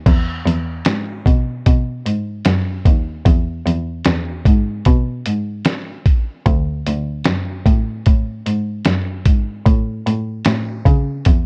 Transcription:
0.06 E2, kick, closed hi-hat, crash
0.46 E2, closed hi-hat
0.85 G#2, snare, closed hi-hat
1.26 B2, kick, closed hi-hat
1.66 B2, kick, closed hi-hat
2.05 G#2, closed hi-hat
2.45 F#2, snare, closed hi-hat
2.86 D#2, kick, closed hi-hat
3.26 E2, kick, closed hi-hat
3.66 E2, closed hi-hat
4.05 E2, snare, closed hi-hat
4.46 G#2, kick, closed hi-hat
4.85 B2, kick, closed hi-hat
5.26 G#2, closed hi-hat
5.65 snare, closed hi-hat
6.06 kick, closed hi-hat
6.46 D2, kick, closed hi-hat
6.86 D2, closed hi-hat
7.24 F#2, snare, closed hi-hat
7.65 A2, kick, closed hi-hat
8.06 A2, kick, closed hi-hat
8.46 G#2, closed hi-hat
8.85 F#2, snare, closed hi-hat
9.26 G#2, kick, closed hi-hat
9.66 A2, kick, closed hi-hat
10.06 A2, closed hi-hat
10.45 A2, snare, closed hi-hat
10.86 C#3, kick, closed hi-hat
11.25 E2, kick, closed hi-hat

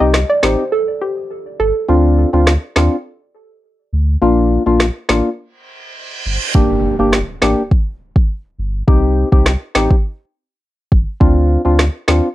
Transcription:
Already playing: downlifter
0.00 C2 C4 D#4 G4 D#5
0.14 cross-stick, snare
0.30 D5
0.43 A1 C4 D#4 G4 C5, cross-stick, snare
0.72 A4
1.01 G4
1.60 G1 A4
1.89 D2 C4 D4 F4
2.33 D2 C4 D4 F4
2.47 cross-stick, snare
2.76 D#2 C4 D4 F4, cross-stick, snare
3.93 D2
4.22 A#1 A#3 D4 F4
4.66 A#1 A#3 D4 F4
4.80 cross-stick, snare
5.09 A1 A#3 D4 F4, cross-stick, snare
5.38 reverse cymbal
6.26 G1
6.55 G1 A#3 D4 G4, kick, impact
6.99 G1 A#3 D4 G4
7.13 cross-stick, snare
7.42 A1 A#3 D4 G4, cross-stick, snare
7.71 kick
8.16 kick
8.59 G1
8.88 C2 C4 D#4 G4, kick
9.32 C2 C4 D#4 G4, kick
9.46 cross-stick, snare
9.75 A1 C4 D#4 G4, cross-stick, snare
9.90 kick
10.92 G1, kick
11.20 D2 C4 D4 F4, kick
11.65 D2 C4 D4 F4
11.79 cross-stick, snare
12.08 D#2 C4 D4 F4, cross-stick, snare

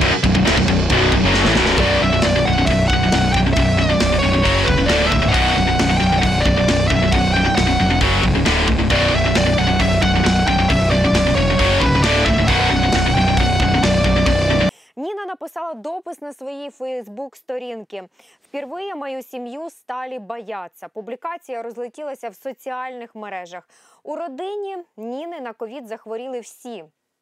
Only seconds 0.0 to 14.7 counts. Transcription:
0.01 B0 B1 F#2, kick, crash
0.12 muted distorted electric guitar stroke, muted overdriven electric guitar stroke, muted picked electric bass stroke
0.23 B0 B1 F#2, kick, crash
0.35 B0 B1 F#2, kick
0.45 D1 D2 A2, snare, crash
0.57 B0 B1 F#2, kick
0.68 B0 B1 F#2, kick, crash
0.90 B0 B1 F#2 B2, kick, crash
1.12 B0 B1 F#2, kick, crash
1.24 F#1 F#2 C#3 F#3
1.34 snare
1.45 A1 A2 E3, snare
1.55 B0 B1 F#2 B2, snare
1.66 snare
1.76 B0 B1 B2 D5, kick, open hi-hat
1.80 F#2
2.02 B0 B1 F#2 E5
2.13 B1 F#2
2.22 B0 B1 F#2 D5, snare, open hi-hat
2.36 B1 F#2
2.45 B0 B1 F#2 F#5
2.58 B1 F#2
2.66 B0 B1 E5, kick, open hi-hat
2.71 F#2
2.88 B0 F#5, kick
2.93 B1 F#2
3.03 B1 F#2
3.12 B0 B1 F#2, snare, open hi-hat
3.33 B0 F#2 G5, kick
3.37 B1
3.46 B1 F#2
3.53 B1 E5, kick, open hi-hat
3.57 B0 F#2
3.77 B1 F#2 D5
3.89 B1 F#2
4.00 B0 B1 F#2, snare, open hi-hat
4.13 B1 F#2
4.19 F#2 C#5
4.23 B0 B1
4.33 B1 F#2
4.43 F#1 F#2 C#3 F#3, kick, open hi-hat
4.64 E1 F#2 C#3 B4, kick
4.78 F#2 C#3
4.86 D1 D2 A2 D3 D5, snare, open hi-hat
5.07 E5
5.12 C#1 D2 A2, kick
5.22 D2 A2
5.29 B1 F#5
5.33 B0 F#2 B2, kick, open hi-hat
5.50 F#5
5.56 B0 B1 F#2
5.67 B1 F#2
5.79 B0 B1 F#2, snare, open hi-hat
5.90 B1 F#2
5.97 F#2 G5
6.02 B0 B1
6.13 B1 F#2
6.19 B1 F#2 F#5
6.23 B0, kick, open hi-hat
6.40 D5
6.46 B0 B1 F#2, kick
6.57 B1 F#2
6.68 B0 B1 F#2, snare, open hi-hat
6.88 B0 B1 F#2 E5, kick
7.02 B1 F#2
7.12 B0 B1 F#2 F#5, kick, open hi-hat
7.33 B1 F#2 G5
7.45 B1 F#2
7.55 B0 B1 F#2 F#5, snare, open hi-hat
7.67 B1 F#2
7.80 F1 B1 F#2
7.90 B1 F#2
8.01 F#1 F#2 C#3 F#3, kick, open hi-hat
8.22 C#1 F#2 C#3, kick
8.35 F#2 C#3
8.45 D1 D2 A2 D3, snare, open hi-hat
8.67 C#1 D2 A2, kick
8.79 D2 A2
8.90 B0 B1 F#2 B2 D5, kick, open hi-hat
9.13 B0 B1 F#2 E5
9.26 B1 F#2
9.35 B0 B1 F#2 D5, snare, open hi-hat
9.46 B1 F#2
9.58 B0 B1 F#2 F#5
9.67 B1 F#2
9.80 B0 B1 F#2 E5, kick, open hi-hat
10.02 B0 B1 F#2 F#5, kick
10.16 B1 F#2
10.24 B0 B1 F#2, snare, open hi-hat
10.47 B0 B1 F#2 G5, kick
10.59 B1 F#2
10.68 B0 B1 F#2 E5, kick, open hi-hat
10.91 B1 F#2 D5
11.04 B1 F#2
11.13 B0 B1 F#2, snare, open hi-hat
11.26 B1 F#2
11.35 E1 B1 F#2 C#5
11.50 B1 F#2
11.59 F#1 F#2 C#3 F#3, kick, open hi-hat
11.80 C#1 F#2 C#3 B4, kick
11.95 F#2 C#3
12.02 D1 D2 A2 D3 D5, snare, open hi-hat
12.25 C#1 D2 A2 E5, kick
12.38 D2 A2
12.47 B0 B1 F#2 B2 F#5, kick, open hi-hat
12.70 B0 B1 F#2 F#5
12.83 B1 F#2
12.92 B0 B1 F#2, snare, open hi-hat
13.06 B1 F#2
13.15 B0 B1 F#2 G5
13.28 B1 F#2
13.37 B0 B1 F#2 F#5, kick, open hi-hat
13.60 B0 B1 F#2, kick
13.74 B1 F#2
13.83 B0 B1 F#2 D5, snare, open hi-hat
14.04 B0 B1 F#2, kick
14.16 B1 F#2
14.26 B0 B1 F#2 D5, kick, open hi-hat
14.50 B1 F#2
14.61 B1 F#2

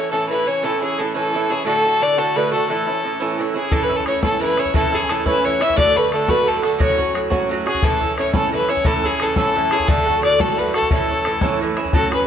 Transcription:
Already playing: A2 E3 C#4 E4 C#5
0.11 A2 E3 C#4 E4 A4
0.29 A2 E3 C#4 E4 B4
0.46 E3 C#4 E4 C#5
0.62 A2 E3 C#4 E4 A4
0.80 E3 C#4 E4 G#4
0.98 A2 E3 C#4 E4 A4
1.14 A2 E3 C#4 E4 A4
1.33 A2 E3 C#4 E4
1.49 E3 C#4 E4 G#4
1.65 A2 D3 A3 F#4 A4
1.85 D3 A3 F#4
2.00 A2 D3 A3 F#4 D5
2.17 A2 D3 A3 F#4 A4
2.36 A2 D3 A3 F#4 B4
2.52 D3 A3 F#4 A4
2.69 A2 E3 C#4 E4 A4
2.87 E3 C#4 E4
3.04 A2 E3 C#4 E4
3.20 A2 E3 C#4 E4
3.38 A2 E3 C#4 E4
3.54 E3 C#4 E4 G#4
3.72 A2 E3 C#4 E4 A4, bodhran
3.81 B4, bodhran
3.89 E3 C#4 E4, bodhran
3.96 A4
4.06 A2 E3 C#4 E4 C#5, bodhran
4.22 A2 E3 C#4 E4 A4, bodhran
4.40 A2 E3 C#4 E4 B4
4.57 E3 C#4 E4 C#5, bodhran
4.65 bodhran
4.74 A2 E3 C#4 E4 A4, bodhran
4.83 bodhran
4.92 E3 C#4 E4 G#4, bodhran
5.09 A2 E3 C#4 E4 A4, bodhran
5.26 A2 E3 C#4 E4 B4, bodhran
5.44 A2 E3 C#4 E4 C#5
5.60 E3 C#4 E4 E5, bodhran
5.70 bodhran
5.76 A2 D3 A3 F#4 D5, bodhran
5.87 bodhran
5.95 D3 A3 F#4 B4, bodhran
6.12 A2 D3 A3 F#4 A4, bodhran
6.28 A2 D3 A3 F#4 B4, bodhran
6.46 A2 D3 A3 F#4 A4
6.62 D3 A3 F#4 A4, bodhran
6.79 A2 F#3 C#4 F#4 C#5, bodhran
6.90 bodhran
6.98 F#3 C#4 F#4, bodhran
7.14 A2 F#3 C#4 F#4, bodhran
7.30 A2 F#3 C#4 F#4, bodhran
7.49 A2 F#3 C#4 F#4
7.66 F#3 C#4 F#4 G#4, bodhran
7.75 bodhran
7.82 A2 E3 C#4 E4 A4, bodhran
7.92 bodhran
8.01 E3 C#4 E4, bodhran
8.17 A2 E3 C#4 E4 C#5, bodhran
8.33 A2 E3 C#4 E4 A4, bodhran
8.51 A2 E3 C#4 E4 B4
8.69 E3 C#4 E4 C#5, bodhran
8.77 bodhran
8.84 A2 E3 C#4 E4 A4, bodhran
8.94 bodhran
9.03 E3 C#4 E4 G#4, bodhran
9.20 A2 E3 C#4 E4 A4, bodhran
9.36 A2 E3 C#4 E4 A4, bodhran
9.55 A2 E3 C#4 E4
9.71 C#4 E4 G#4, bodhran
9.75 E3
9.80 bodhran
9.88 A2 D3 A3 F#4 A4, bodhran
9.98 bodhran
10.06 D3 A3 F#4, bodhran
10.22 A2 D3 A3 F#4 D5, bodhran
10.39 A2 D3 A3 F#4 A4, bodhran
10.57 A2 D3 A3 F#4 B4
10.74 D3 A3 F#4 A4, bodhran
10.82 bodhran
10.91 A2 E3 C#4 E4 A4, bodhran
10.99 bodhran
11.08 E3 C#4 E4, bodhran
11.25 A2 E3 C#4 E4, bodhran
11.41 A2 E3 C#4 E4, bodhran
11.61 A2 E3 C#4 E4
11.77 E3 C#4 E4, bodhran
11.85 bodhran
11.93 A2 F#3 C#4 F#4 A4, bodhran
12.11 F#3 C#4 F#4 B4, bodhran

